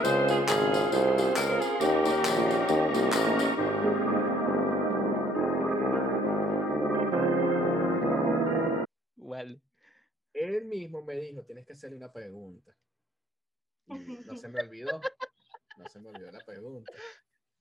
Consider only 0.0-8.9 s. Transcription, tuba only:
X:1
M:4/4
L:1/8
Q:"Swing" 1/4=135
K:Ab
V:1 name="Tuba" clef=bass
D,,2 A,,,2 C,,2 D,, z | E,,2 B,,,2 E,, C,, =A,,,2 | A,,,2 G,,, F,,, G,,,2 _G,,,2 | F,,,2 C,,2 A,,,2 =D,,2 |
D,,2 A,,,2 D,,2 A,,,2 |]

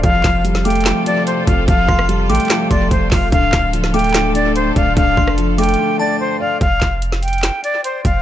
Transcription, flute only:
X:1
M:4/4
L:1/8
Q:1/4=146
K:F
V:1 name="Flute"
f2 z g2 d c f | f2 z g2 d c f | f2 z g2 d c f | f2 z g2 d c f |
f2 z g2 d c f |]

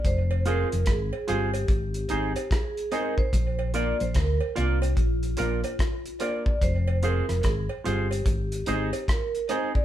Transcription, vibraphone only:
X:1
M:4/4
L:1/16
Q:"Swing 16ths" 1/4=73
K:Bbmix
V:1 name="Vibraphone"
c2 B2 A2 G6 A2 B c- | c2 d c B2 F8 d2 | c2 B2 A2 G6 B2 c d |]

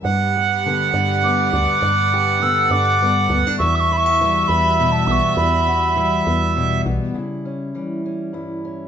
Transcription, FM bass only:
X:1
M:6/8
L:1/16
Q:3/8=68
K:Edor
V:1 name="FM bass" clef=bass
G,,6 G,,4 D,, z | G,,6 G,,4 D,, z | E,,6 E,,4 B,,, z | E,,6 E,,4 B,,, z |
z12 |]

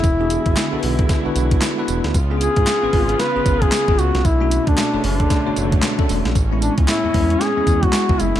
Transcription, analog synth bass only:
X:1
M:4/4
L:1/16
Q:"Swing 16ths" 1/4=114
K:A
V:1 name="Analog synth bass" clef=bass
E,,,3 G,,, z B,,, B,,,2 z B,,, B,,,2 z2 E,,, D,, | C,,3 G,, z G,,, G,,,2 z G,,, G,,,2 z G,,, C,, =C,, | B,,,3 D,, z F,,, F,,,2 z F,,, F,,,2 z2 E,,, _B,,, | A,,,3 C,, z E,, E,,2 z E,, E,,2 z C,, F,,, =F,,, |]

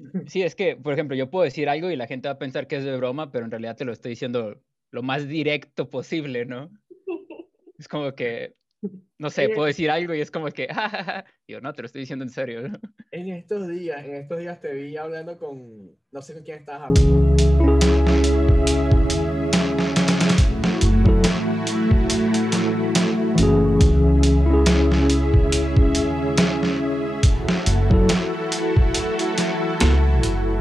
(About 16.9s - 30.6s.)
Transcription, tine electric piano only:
X:1
M:4/4
L:1/16
Q:"Swing 16ths" 1/4=70
K:C#m
V:1 name="Tine electric piano"
[E,CG]3 [CEG]12- [CEG] | z3 [F,EA] z8 z2 [E,CG]2- | [E,CG]3 [CEG]12- [CEG] | z3 [F,EA] z12 |]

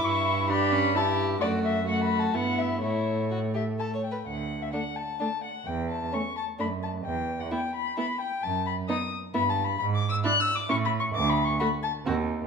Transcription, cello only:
X:1
M:3/4
L:1/8
Q:1/4=130
K:D
V:1 name="Cello" clef=bass
G,,6 | F,,4 G,,2 | A,,4- A,, z | D,,2 z4 |
E,,2 z2 F,,2 | E,,2 z4 | F,,2 z2 G,,2 | [K:A] G,,2 z2 A,,2 |
D,,2 z2 ^D,,2 |]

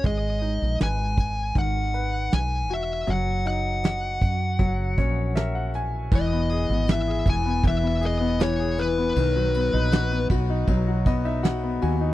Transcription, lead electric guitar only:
X:1
M:4/4
L:1/8
Q:1/4=79
K:Elyd
V:1 name="Lead electric guitar"
d2 g2 f2 g e | f f6 z | d2 e g e d c B- | B3 z4 z |]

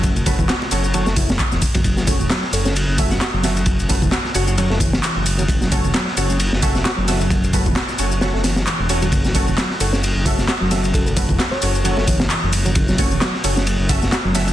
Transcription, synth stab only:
X:1
M:4/4
L:1/8
Q:"Swing 16ths" 1/4=132
K:F#m
V:1 name="Synth stab"
z [CFAB] z [CFAc] [CFAc] z3 | z [CFAc] z [CFAc] z [CFAe] z [CFAe] | z [CFAB] z [CFAc] [CFAc] z3 | z [CFAc] z [CFAc] z [CFAe] z [CFAe] |
z [CFAB] z [CFAc] [CFAc] z2 [CFAc] | z [CFAc] z [CFAc] z [CFAe] z [CFAe] | z [CFAB] z [CFAc] [CFAc] z3 | z [CFAc] z [CFAc] z [CFAe] z [CFAe] |]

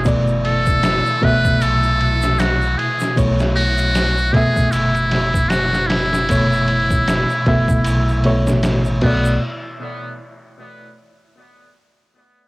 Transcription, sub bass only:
X:1
M:4/4
L:1/16
Q:"Swing 16ths" 1/4=77
K:Amix
V:1 name="Sub bass" clef=bass
F,,,4- F,,, z F,,,2 B,,,6 z2 | B,,,6 z2 F,,,8- | F,,,4- F,,, z F,,,2 B,,,3 A,,,3 B,,,2 | z16 |]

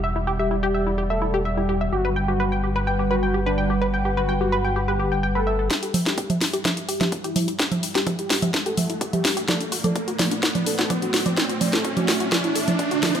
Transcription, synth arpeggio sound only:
X:1
M:4/4
L:1/16
Q:1/4=127
K:Em
V:1 name="Synth arpeggio sound"
e E G e E G e E G e E G e E G e | G B g G B g G B g G B g G B g G | B g G B g G B g G B G g g B e A | E G e E G e E G e E G e E G e E |
G e E G e E G e E G e E G e E G | d D F d D F d D F d D F d D F d | D F d D F d D F d D A D D F A C |]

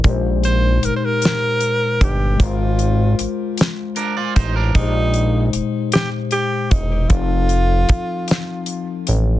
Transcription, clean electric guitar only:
X:1
M:6/8
L:1/16
Q:3/8=51
K:Bbmix
V:1 name="Clean electric guitar"
z12 | z8 [DB] [Fd] [Ec] [DB]- | [DB] z8 z3 | z12 |]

